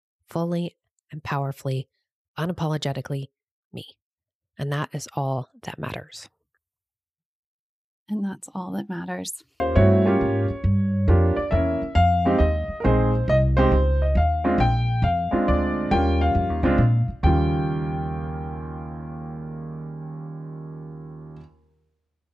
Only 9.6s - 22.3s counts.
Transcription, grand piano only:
9.60 9.74 A#3 medium
9.60 9.74 C#4 medium
9.60 9.75 F4 medium
9.60 9.75 G4 medium
9.60 9.74 C5 medium
9.75 10.02 A3 medium
9.75 10.02 C4 medium
9.75 10.02 E4 medium
9.75 10.02 F#4 medium
9.75 11.33 C#5 medium
10.05 10.43 A#3 medium
10.05 10.44 C#4 medium
10.05 10.44 F4 medium
10.05 10.44 G4 medium
11.08 11.34 A#3 medium
11.08 11.34 D4 medium
11.08 11.35 F4 medium
11.08 11.35 G4 medium
11.36 11.51 D5 medium
11.51 11.78 A#3 medium
11.51 11.78 C#4 medium
11.51 11.79 E4 soft
11.51 11.79 A#4 medium
11.51 11.92 E5 medium
11.95 12.37 F5 loud
12.25 12.39 G#3 medium
12.25 12.39 C4 medium
12.25 12.40 D#4 medium
12.25 12.40 G4 medium
12.38 12.76 D#5 medium
12.80 13.10 G#3 medium
12.80 12.85 A#4 medium
12.84 13.10 C4 medium
12.84 13.11 D#4 medium
12.84 13.11 G#4 medium
12.84 13.26 C5 medium
13.29 13.36 D#5 loud
13.57 13.71 G#3 medium
13.57 13.71 C4 medium
13.57 13.72 D#4 medium
13.57 13.72 G4 medium
13.57 14.02 C5 loud
14.02 14.17 D#5 medium
14.17 14.58 F5 medium
14.44 14.58 G#3 medium
14.44 14.59 C4 medium
14.44 14.59 D4 medium
14.44 14.59 F4 medium
14.60 15.06 G5 loud
15.04 15.45 F5 medium
15.31 15.88 G#3 medium
15.31 15.89 C4 medium
15.31 15.89 D4 medium
15.31 15.89 F4 medium
15.48 15.89 D5 medium
15.91 16.59 G3 medium
15.91 16.59 A#3 medium
15.91 16.59 C#4 medium
15.91 16.60 F4 medium
15.91 16.21 G5 loud
16.22 17.05 F5 medium
16.64 16.78 G#3 medium
16.64 16.78 C4 medium
16.64 16.79 D4 medium
16.64 16.79 F4 medium
17.23 21.36 D#2 medium
17.23 21.37 C#3 medium
17.23 21.37 G3 medium
17.23 21.38 F4 medium
17.23 21.33 G5 medium

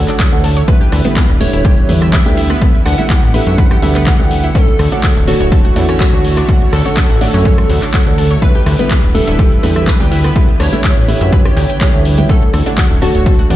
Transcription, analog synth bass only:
0.32 0.64 D2 medium
0.92 1.02 D2 loud
1.29 1.47 D1 loud
1.53 1.85 D1 medium
1.89 2.21 E2 medium
2.26 2.57 D2 medium
2.86 2.95 D2 medium
3.23 3.41 A1 loud
3.47 3.78 F#2 medium
3.82 4.14 D2 medium
4.19 4.51 D2 medium
4.79 4.89 D2 loud
5.16 5.34 D1 loud
5.40 5.72 D1 medium
5.76 6.08 E2 medium
6.13 6.44 D2 medium
6.73 6.82 D2 loud
7.10 7.28 A1 medium
7.34 7.65 F#2 medium
7.69 7.79 D2 loud
8.06 8.38 D2 medium
8.66 8.76 D2 loud
9.03 9.21 D1 loud
9.27 9.59 D1 medium
9.63 9.95 E2 medium
10.00 10.31 D2 medium
10.60 10.70 D2 loud
10.97 11.15 A1 medium
11.21 11.52 F#2 medium
11.57 11.66 D2 loud
11.94 12.25 D2 medium
12.54 12.63 D2 loud
12.90 13.09 D1 loud
13.15 13.46 D1 medium
13.50 13.55 E2 medium

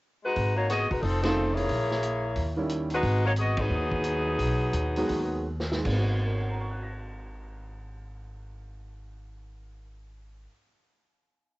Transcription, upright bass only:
0.36 0.87 G#1 medium
0.90 1.02 E1 medium
1.02 1.66 F1 medium
1.69 2.33 A#1 medium
2.36 3.00 D#2 medium
3.03 3.67 G#1 medium
3.70 4.35 D#2 medium
4.39 4.72 B1 medium
4.73 5.07 D#2 medium
5.10 5.82 D#2 medium
5.85 10.45 G#1 medium

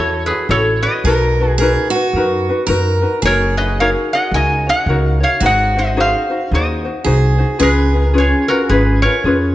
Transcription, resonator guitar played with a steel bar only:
0.00 0.25 A4 medium
0.00 0.26 C#5 medium
0.26 0.47 G#4 medium
0.26 0.49 B4 medium
0.51 0.81 A4 medium
0.51 0.82 C#5 medium
0.82 2.42 B4 medium
0.82 2.43 D#5 medium
3.25 3.56 A#4 medium
3.25 3.57 C#5 medium
3.57 3.77 B4 medium
3.57 3.79 D#5 medium
3.80 3.89 C#5 medium
3.80 3.89 F5 medium
4.13 4.33 D#5 medium
4.13 4.34 F#5 medium
4.34 4.65 D#5 medium
4.34 4.67 G#5 medium
4.69 5.18 D#5 medium
4.69 5.09 F#5 loud
5.09 5.23 F5 loud
5.23 5.42 C#5 medium
5.23 5.44 F5 medium
5.46 5.75 D#5 medium
5.46 5.78 F#5 medium
5.79 5.97 C5 medium
5.79 5.99 D#5 medium
6.00 6.49 C5 medium
6.00 6.49 F5 medium
6.55 7.37 C5 medium
6.55 7.37 D#5 medium
7.62 8.12 G#4 medium
7.62 8.03 B4 medium
8.03 8.18 A#4 medium
8.18 8.48 G#4 medium
8.18 8.51 C#5 medium
8.48 8.69 F#4 medium
8.48 8.69 A#4 medium
8.69 9.00 G#4 medium
8.69 9.02 B4 medium
9.02 9.54 A#4 medium
9.02 9.55 C#5 medium

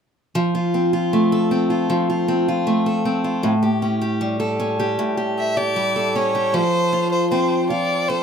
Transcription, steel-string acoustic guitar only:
0.35 1.88 F3 medium
0.55 0.92 F4 soft
0.74 1.50 C4 soft
0.93 1.69 F4 soft
1.13 2.66 A3 medium
1.32 2.86 A4 medium
1.51 2.27 C4 soft
1.70 2.08 F4 soft
1.90 3.52 F3 medium
2.10 2.47 F4 soft
2.28 3.04 C4 soft
2.48 3.23 F4 soft
2.67 3.66 A3 soft
2.86 3.66 A4 soft
3.05 3.52 C4 soft
3.24 3.52 F4 soft
3.43 4.98 A2 medium
3.63 4.00 G4 soft
3.82 4.58 C#4 soft
4.01 4.78 G4 soft
4.21 5.75 G3 medium
4.40 5.96 A4 medium
4.60 5.38 C#4 soft
4.80 5.16 G4 soft
4.99 6.62 A2 medium
5.17 5.56 G4 soft
5.57 6.34 G4 soft
5.76 6.62 G3 medium
5.96 8.09 A4 medium
6.16 6.62 C#4 soft
6.35 6.62 G4 soft
6.54 8.22 F3 medium
6.93 7.69 F4 soft
7.32 8.22 C4 medium
7.70 8.22 F4 soft
8.10 8.22 A4 medium

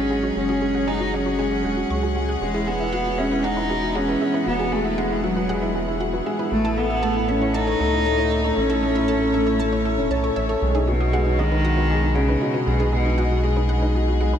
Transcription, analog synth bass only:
0.00 0.31 G#1 medium
0.36 1.64 F#1 loud
1.64 1.84 E1 medium
1.90 2.37 C#2 medium
2.41 4.16 E1 loud
4.46 6.21 E1 loud
6.51 7.75 A1 loud
7.80 8.52 C#2 medium
8.57 9.99 A1 loud
9.98 10.10 E1 medium
10.10 10.30 B1 medium
10.36 10.56 A1 medium
10.62 12.37 B1 loud
12.67 14.39 B1 loud

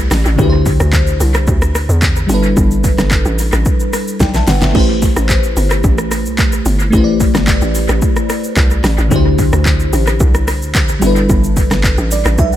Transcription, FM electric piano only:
0.00 0.33 A3 medium
0.00 0.34 E4 medium
0.00 0.35 G4 medium
0.00 0.36 B4 medium
0.00 0.37 D5 medium
0.36 2.24 D3 medium
0.36 2.25 D4 medium
0.36 2.26 E4 medium
0.41 2.27 G4 medium
0.41 0.48 B4 medium
0.49 2.31 C5 medium
2.27 4.42 G3 medium
2.27 4.43 D4 medium
2.27 4.44 E4 medium
2.32 4.45 A4 medium
2.32 4.19 B4 medium
4.21 4.35 D5 medium
4.21 4.34 G5 medium
4.35 4.48 E5 medium
4.35 4.47 A5 medium
4.49 4.62 B4 medium
4.49 4.62 F#5 medium
4.63 4.76 B4 medium
4.63 4.88 E5 medium
4.72 6.88 A3 medium
4.72 6.89 E4 medium
4.72 6.90 G4 medium
4.78 6.90 B4 medium
4.78 6.91 C5 medium
6.90 9.06 A3 medium
6.90 9.07 E4 medium
6.90 9.08 G4 medium
6.96 9.09 B4 medium
6.96 7.02 C5 medium
7.04 9.13 D5 medium
9.09 10.97 D3 medium
9.09 10.98 D4 medium
9.09 10.99 E4 medium
9.14 11.00 G4 medium
9.14 11.01 C5 medium
10.99 12.56 G3 medium
10.99 12.56 D4 medium
10.99 12.56 E4 medium
11.05 12.56 A4 medium
11.05 12.56 B4 medium
12.12 12.37 D5 medium
12.39 12.52 E5 medium

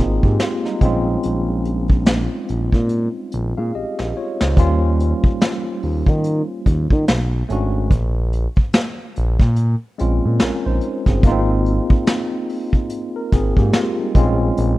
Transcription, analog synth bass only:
0.00 0.20 G#1 medium
0.24 0.38 G#2 medium
0.82 1.17 A#1 loud
1.25 2.28 A#1 loud
2.50 2.70 A#1 medium
2.73 3.08 A#2 medium
3.34 3.54 A#1 loud
3.58 3.72 A#2 medium
3.75 3.85 A#1 soft
4.00 4.13 A#1 medium
4.41 4.55 C#2 medium
4.58 5.13 D#2 loud
5.25 5.31 D#2 soft
5.84 6.04 D#2 medium
6.07 6.42 D#3 medium
6.67 6.87 D#2 medium
6.92 7.05 D#3 medium
7.09 7.43 B1 loud
7.50 7.93 G#1 medium
7.92 8.47 A#1 loud
8.58 8.64 A#1 soft
9.18 9.37 A#1 loud
9.40 9.75 A#2 medium
10.01 10.21 A#1 medium
10.25 10.39 A#2 medium
10.42 10.51 A#1 soft
10.66 10.80 A#1 medium
11.07 11.21 G1 medium
11.24 11.80 G#1 loud
11.91 11.98 G#1 soft
13.33 13.54 G#1 medium
13.58 13.72 G#2 loud
14.16 14.51 A#1 loud
14.59 14.79 A#1 loud

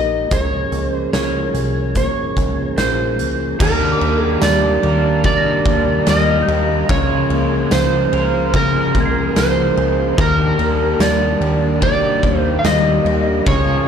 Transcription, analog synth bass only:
0.00 0.26 A#1 medium
0.31 0.68 C#2 medium
0.72 1.09 C#2 medium
1.13 1.50 C#2 medium
1.54 2.09 C2 medium
2.37 2.73 C#2 medium
2.77 3.20 A#1 medium
3.19 3.55 C#2 medium
3.60 3.96 D#2 loud
4.01 4.38 D#2 medium
4.42 4.79 D#2 loud
4.84 5.38 D#2 loud
5.65 6.02 D#2 medium
6.07 6.43 D#2 loud
6.48 6.84 D#2 loud
6.89 7.25 C#2 loud
7.30 7.66 C#2 medium
7.72 8.08 C#2 loud
8.13 8.67 C#2 loud
8.95 9.31 C#2 loud
9.36 9.72 C#2 medium
9.77 10.13 C#2 loud
10.18 10.54 D#2 medium
10.58 10.95 D#2 medium
11.00 11.36 D#2 loud
11.40 11.95 D#2 loud
12.23 12.59 D#2 loud
12.64 13.00 D#2 loud
13.05 13.41 D#2 loud
13.46 13.83 C#2 loud

